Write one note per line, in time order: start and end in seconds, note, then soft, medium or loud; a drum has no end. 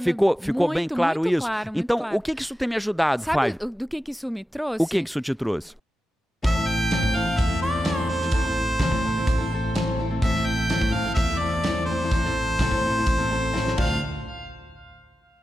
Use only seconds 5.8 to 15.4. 6.42 6.99 A1 loud
6.42 6.55 A2 medium
6.42 6.55 E3 medium
6.42 6.55 A3 medium
6.42 6.56 C4 medium
6.42 6.55 E4 medium
6.42 6.55 A4 medium
6.42 6.68 E5 loud
6.42 kick loud
6.42 closed hi-hat medium
6.56 6.91 A3 soft
6.56 6.92 C4 soft
6.56 6.91 E4 soft
6.56 6.91 A4 soft
6.67 7.17 G5 loud
6.91 7.15 A2 medium
6.91 7.15 E3 medium
6.91 7.13 A3 medium
6.91 7.14 C4 medium
6.91 7.14 E4 medium
6.91 7.15 A4 medium
6.91 snare loud
6.91 closed hi-hat medium
7.02 7.13 A2 medium
7.02 kick medium
7.14 7.36 A1 medium
7.14 7.25 A3 medium
7.14 7.25 C4 medium
7.14 7.24 E4 medium
7.14 7.23 A4 medium
7.14 7.40 F5 medium
7.25 7.49 A3 soft
7.25 7.48 C4 soft
7.25 7.47 E4 soft
7.25 7.46 A4 soft
7.39 8.32 E2 loud
7.39 7.61 E5 medium
7.39 kick loud
7.39 closed hi-hat medium
7.47 7.61 A3 soft
7.47 7.62 C4 medium
7.47 7.61 E4 medium
7.47 7.60 A4 medium
7.62 7.84 A3 medium
7.62 7.84 C4 medium
7.62 7.84 E4 medium
7.62 7.84 A4 medium
7.62 7.98 D5 medium
7.83 8.08 A2 medium
7.83 8.08 E3 medium
7.83 8.08 A3 medium
7.83 8.09 C4 medium
7.83 8.09 E4 medium
7.83 8.09 A4 medium
7.83 snare loud
7.83 closed hi-hat medium
7.98 8.09 C5 medium
8.09 8.21 A3 medium
8.09 8.21 C4 medium
8.09 8.21 E4 medium
8.09 8.21 A4 medium
8.09 9.98 C5 loud
8.22 8.32 A3 soft
8.22 8.33 C4 soft
8.22 8.33 E4 soft
8.22 8.33 A4 medium
8.22 snare soft
8.32 8.76 A1 loud
8.32 8.44 A2 medium
8.32 8.45 E3 medium
8.32 8.45 A3 medium
8.32 8.45 C4 medium
8.32 8.45 E4 medium
8.32 8.43 A4 medium
8.32 kick loud
8.32 closed hi-hat medium
8.45 8.81 A3 soft
8.45 8.81 C4 soft
8.45 8.81 E4 medium
8.45 8.80 A4 soft
8.79 8.90 C2 loud
8.79 9.05 A2 medium
8.79 9.05 E3 medium
8.79 9.03 A3 medium
8.79 9.03 C4 loud
8.79 9.04 E4 medium
8.79 kick medium
8.79 snare loud
8.79 closed hi-hat medium
8.84 9.04 A4 medium
8.91 9.24 A2 medium
8.91 kick medium
9.04 9.16 A3 medium
9.04 9.16 C4 medium
9.04 9.16 E4 medium
9.04 9.15 A4 medium
9.16 9.40 A3 medium
9.16 9.39 C4 medium
9.16 9.39 E4 medium
9.16 9.37 A4 medium
9.27 10.18 A1 medium
9.27 kick loud
9.27 closed hi-hat medium
9.38 9.51 A3 medium
9.38 9.51 C4 medium
9.38 9.52 E4 medium
9.38 9.50 A4 medium
9.52 9.75 A3 medium
9.52 9.75 C4 medium
9.52 9.74 E4 medium
9.52 9.75 A4 medium
9.74 9.98 A2 medium
9.74 9.98 E3 medium
9.74 9.97 A3 medium
9.74 9.98 C4 loud
9.74 9.99 E4 medium
9.74 9.99 A4 medium
9.74 snare loud
9.74 closed hi-hat medium
9.98 10.10 A3 medium
9.98 10.10 C4 medium
9.98 10.10 E4 medium
9.98 10.09 A4 medium
10.10 10.22 A3 soft
10.10 10.22 C4 medium
10.10 10.23 E4 soft
10.10 10.22 A4 medium
10.21 10.77 A1 loud
10.21 10.34 A2 medium
10.21 10.35 E3 medium
10.21 10.35 A3 medium
10.21 10.35 C4 medium
10.21 10.34 E4 medium
10.21 10.32 A4 medium
10.21 10.47 E5 loud
10.21 kick loud
10.21 closed hi-hat medium
10.34 10.69 A3 medium
10.34 10.69 C4 medium
10.34 10.68 E4 medium
10.34 10.69 A4 medium
10.34 snare soft
10.46 10.94 G5 loud
10.69 10.93 A2 medium
10.69 10.93 E3 medium
10.69 10.91 A3 medium
10.69 10.92 C4 medium
10.69 10.93 E4 medium
10.69 10.93 A4 medium
10.69 snare loud
10.69 closed hi-hat medium
10.81 10.92 A2 medium
10.81 kick medium
10.92 11.14 A1 medium
10.92 11.04 A3 medium
10.92 11.05 C4 medium
10.92 11.05 E4 medium
10.92 11.04 A4 medium
10.92 11.14 F5 medium
11.05 11.30 A3 soft
11.05 11.29 C4 soft
11.05 11.29 E4 medium
11.05 11.28 A4 medium
11.15 12.11 E2 loud
11.15 11.40 E5 loud
11.15 kick loud
11.15 closed hi-hat medium
11.29 11.40 A3 soft
11.29 11.40 C4 soft
11.29 11.42 E4 medium
11.29 11.41 A4 medium
11.38 11.65 A3 medium
11.38 11.65 C4 medium
11.38 11.85 D5 loud
11.43 11.65 E4 medium
11.43 11.66 A4 medium
11.64 11.89 A2 medium
11.64 11.89 E3 medium
11.64 11.89 A3 medium
11.64 11.90 C4 medium
11.64 11.89 E4 medium
11.64 snare loud
11.64 closed hi-hat medium
11.68 11.90 A4 medium
11.86 13.73 C5 loud
11.90 12.01 A3 medium
11.90 12.02 C4 medium
11.90 12.02 E4 medium
11.90 12.02 A4 medium
12.04 12.13 A3 medium
12.04 12.13 C4 medium
12.04 12.13 E4 medium
12.04 12.13 A4 medium
12.11 12.55 A1 loud
12.11 12.24 A2 medium
12.11 12.24 E3 medium
12.11 12.25 A3 medium
12.11 12.25 C4 medium
12.11 12.25 E4 medium
12.11 12.24 A4 medium
12.11 kick loud
12.11 closed hi-hat medium
12.25 12.60 A3 soft
12.25 12.61 C4 medium
12.25 12.61 E4 medium
12.25 12.60 A4 medium
12.25 snare soft
12.59 12.70 C2 medium
12.59 12.84 A2 medium
12.59 12.84 E3 loud
12.59 12.84 A3 loud
12.59 12.84 C4 loud
12.59 12.84 E4 loud
12.59 12.85 A4 loud
12.59 kick medium
12.59 snare loud
12.59 closed hi-hat medium
12.71 13.04 A2 medium
12.71 kick medium
12.85 12.96 A3 medium
12.85 12.96 C4 medium
12.85 12.96 E4 medium
12.85 12.96 A4 medium
12.97 13.19 A3 medium
12.97 13.18 C4 medium
12.97 13.18 E4 medium
12.97 13.17 A4 medium
13.06 13.74 A1 medium
13.06 kick loud
13.06 closed hi-hat medium
13.18 13.28 A3 medium
13.18 13.29 C4 medium
13.18 13.30 E4 medium
13.18 13.30 A4 medium
13.30 13.52 A3 medium
13.30 13.52 C4 medium
13.30 13.53 E4 medium
13.30 13.53 A4 medium
13.53 13.77 A2 medium
13.53 13.76 E3 medium
13.53 13.76 A3 medium
13.53 13.77 C4 medium
13.53 13.77 E4 medium
13.53 13.78 A4 loud
13.53 snare medium
13.67 snare medium
13.76 14.00 D2 medium
13.76 13.96 D3 medium
13.76 13.97 A3 loud
13.76 13.97 D4 medium
13.76 13.97 F4 loud
13.76 13.97 A4 medium
13.76 14.01 F5 medium
13.76 kick loud
13.76 crash medium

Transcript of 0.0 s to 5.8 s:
Ficou, ficou bem Muito, claro muito isso? claro, então, claro. o que que isso tem me ajudado, Sabe do que, que isso me trouxe? O que que isso te trouxe?